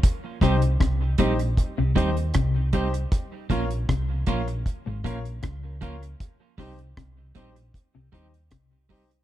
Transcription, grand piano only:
\new Staff \with { instrumentName = "Grand piano" } { \time 4/4 \key c \phrygian \tempo 4 = 78 r8 <ees' g' c''>16 r8. <ees' g' c''>16 r8. <ees' g' c''>16 r8. <ees' g' c''>16 r16 | r8 <f' bes' des''>16 r8. <f' bes' des''>16 r8. <f' bes' des''>16 r8 <bes' des''>16 <f' bes' des''>16 r16 | r8 <ees' g' c''>16 r8. <ees' g' c''>16 r8. <ees' g' c''>16 r8. <ees' g' c''>16 r16 | }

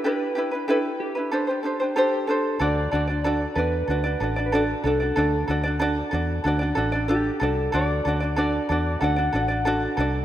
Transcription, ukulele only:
\new Staff \with { instrumentName = "Ukulele" } { \time 4/4 \key d \mixolydian \tempo 4 = 94 <d' e' g' b'>8 <d' e' g' b'>16 <d' e' b'>16 <d' e' g' b'>8. <d' e' b'>16 <d' g' a' c''>16 <d' g' c''>16 <d' g' a' c''>16 <d' g' c''>16 <d' g' a' c''>8 <d' g' a' c''>8 | <d' fis' a' d''>8 <d' fis' a' d''>16 <d' fis' d''>16 <d' fis' a' d''>8 <d' fis' a' d''>8 <d' fis' a' d''>16 <d' fis' d''>16 <d' fis' a' d''>16 <d' fis' d''>16 <d' fis' a' d''>8 <d' fis' a' d''>16 <d' fis' d''>16 | <d' fis' a' d''>8 <d' fis' a' d''>16 <d' fis' d''>16 <d' fis' a' d''>8 <d' fis' a' d''>8 <d' fis' a' d''>16 <d' fis' d''>16 <d' fis' a' d''>16 <d' fis' d''>16 <d' a' d''>8 <d' fis' a' d''>8 | <d' fis' a' d''>8 <d' fis' a' d''>16 <d' fis' d''>16 <d' fis' a' d''>8 <d' fis' a' d''>8 <d' fis' a' d''>16 <d' fis' d''>16 <d' fis' a' d''>16 <d' fis' d''>16 <d' fis' a' d''>8 <d' fis' a' d''>8 | }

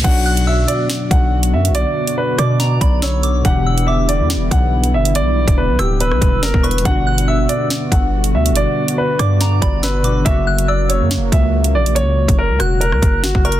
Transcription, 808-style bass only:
\new Staff \with { instrumentName = "808-style bass" } { \clef bass \time 4/4 \key b \minor \tempo 4 = 141 b,,4. r4 b,,4 fis,16. b,,32~ | b,,16 r4 r16 b,4 b,,4. | e,,4.~ e,,16 e,16. e,,16. b,,4 g,,8~ | g,,32 b,,8~ b,,32 e,,8 b,,16 d,,8. b,,16 e,,8 fis,,16 e,,8. |
g,,4. r4 g,,4 d,16. g,,32~ | g,,16 r4 r16 g,4 g,,4. | fis,,4.~ fis,,16 fis,16. fis,,16. cis,4 ais,,8~ | ais,,32 cis,8~ cis,32 fis,,8 cis,16 e,,8. cis,16 fis,,8 g,,16 fis,,8. | }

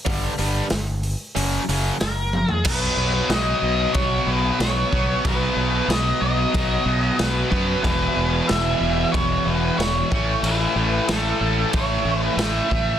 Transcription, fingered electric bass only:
\new Staff \with { instrumentName = "Fingered electric bass" } { \clef bass \time 4/4 \key fis \minor \tempo 4 = 92 g,,8 g,,8 g,,4 fis,,8 fis,,8 fis,,4 | \key b \mixolydian b,,8 b,,8 b,,8 b,,8 b,,8 b,,8 b,,8 b,,8 | b,,8 b,,8 b,,8 b,,8 b,,8 b,,8 b,,8 fis,8 | e,,8 e,,8 e,,8 e,,8 e,,8 e,,8 e,,8 a,,8 |
a,,8 a,,8 a,,8 a,,8 a,,8 a,,8 a,,8 a,,8 | }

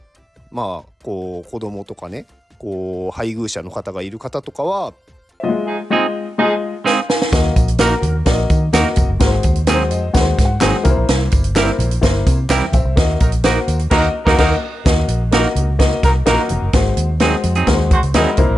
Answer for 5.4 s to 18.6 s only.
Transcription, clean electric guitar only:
\new Staff \with { instrumentName = "Clean electric guitar" } { \time 4/4 \key ees \dorian \tempo 4 = 128 r4 <aes c' ees' aes'>16 r4. r16 <aes c' ees' aes'>16 r8. | r4 <bes ees' ges' bes'>16 r4. r16 <bes ees' ges' bes'>16 r8. | r4 <ges c' ees' aes'>16 r4. r16 <ges c' ees' aes'>16 r8. | r4 <g c' e' bes'>16 r4. r16 <g c' e' bes'>16 r8. |
r4 <bes ees' ges' bes'>16 r8. <bes ees' ges' bes'>8 r16 <bes ees' ges' bes'>16 <bes ees' ges' bes'>8 r8 | r4 <bes ees' ges' bes'>16 r4. r16 <bes ees' ges' bes'>16 r8. | r4 <ges c' ees' aes'>16 r8 <ges c' ees' aes'>16 r4 <ges c' ees' aes'>16 r8. | }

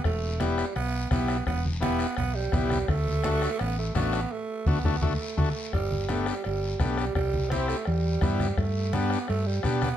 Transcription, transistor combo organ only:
\new Staff \with { instrumentName = "Transistor combo organ" } { \time 4/4 \key g \major \tempo 4 = 169 r4 <b e' g'>8 r4. <b e' g'>8 r8 | r4 <b e' g'>8 r4. <b e' g'>8 r8 | r4 <a d' fis'>8 r4. <a d' fis'>8 r8 | r4 <a d' fis'>8 <a d' fis'>8 <a d' fis'>8 r8 <a d' fis'>8 r8 |
r4 <b d' g'>8 r4. <b d' g'>8 r8 | r4 <c' e' g'>8 r4. <b e' g'>8 r8 | r4 <b d' g'>8 r4. <b d' g'>8 r8 | }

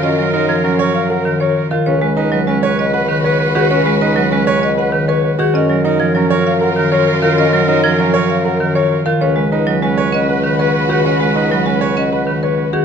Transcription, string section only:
\new Staff \with { instrumentName = "String section" } { \time 6/4 \key fis \major \tempo 4 = 196 <eis' ais'>1~ <eis' ais'>4. r8 | <fis' b'>1.~ | <fis' b'>1~ <fis' b'>4. r8 | <eis' ais'>1.~ |
<eis' ais'>1~ <eis' ais'>4. r8 | <fis' b'>1.~ | <fis' b'>1~ <fis' b'>4. r8 | }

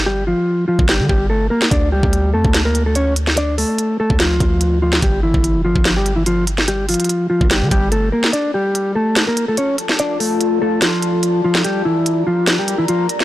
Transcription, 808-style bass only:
\new Staff \with { instrumentName = "808-style bass" } { \clef bass \time 4/4 \key d \minor \tempo 4 = 145 g,,8. r4 g,,8 d16 g,,4 r8 | d,8 cis,16 d,8. f,16 d,2~ d,16~ | d,8. r4 d,8 cis,16 d,4. | g,,8. g,,8 f,,16 g,,16 g,,2~ g,,16~ |
g,,8. r4 g,,8 d16 g,,4 r8 | r1 | r1 | r1 | }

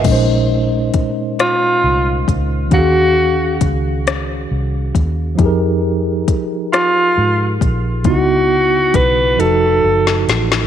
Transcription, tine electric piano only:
\new Staff \with { instrumentName = "Tine electric piano" } { \time 6/8 \key bes \minor \tempo 4. = 45 << { <bes' ees''>16 r2 r8. | r2. | r2. | r2. | } \\ { <bes, aes des' ees' c''>2. | <ees des' ges' aes' f''>2. | <f ees' g' aes' bes'>2. | <des ces' ees' fes' ges'>4. <f ees' ges' a'>4. | } >> }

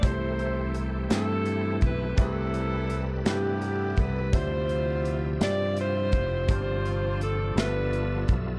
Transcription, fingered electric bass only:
\new Staff \with { instrumentName = "Fingered electric bass" } { \clef bass \time 6/8 \key c \major \tempo 4. = 56 c,4. g,4 b,,8 | c,4. g,4 c,8 | d,4. g,4 f,,8 | g,,4. g,,4 b,,8 | }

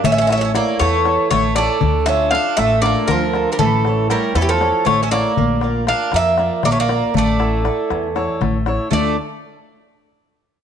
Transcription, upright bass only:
\new Staff \with { instrumentName = "Upright bass" } { \clef bass \time 7/8 \key d \minor \tempo 4 = 118 a,,4. e,4 a,,4 | d,4. a,,4 d,4 | a,,4. e,4 a,,4 | bes,,4. f,4 bes,,4 |
a,,4. e,4 a,,4 | d,8 r2. | }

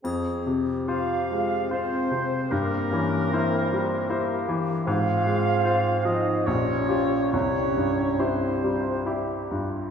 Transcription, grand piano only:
\new Staff \with { instrumentName = "Grand piano" } { \time 3/4 \key f \minor \tempo 4 = 73 f,8 c8 <f' c''>8 aes8 <f' c''>8 c8 | g,8 e8 <e' c''>8 g8 <e' c''>8 e8 | aes,8 aes8 <f' c''>8 f8 bes,,8 <f' g'>8 | c,8 g,8 <e' g'>8 g8 <e' g'>8 g,8 | }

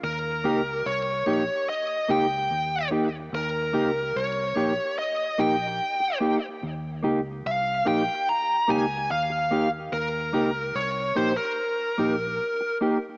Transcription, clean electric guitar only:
\new Staff \with { instrumentName = "Clean electric guitar" } { \time 4/4 \key ees \mixolydian \tempo 4 = 73 r8 <bes ees' g'>8 r8 <bes ees' g'>8 r8 <bes ees' g'>8 r8 <bes ees' g'>8 | r8 <bes ees' g'>8 r8 <bes ees' g'>8 r8 <bes ees' g'>8 r8 <bes ees' g'>8 | r8 <bes ees' g'>8 r8 <bes ees' g'>8 r8 <bes ees' g'>8 r8 <bes ees' g'>8 | r8 <bes ees' g'>8 r8 <bes ees' g'>8 r8 <bes ees' g'>8 r8 <bes ees' g'>8 | }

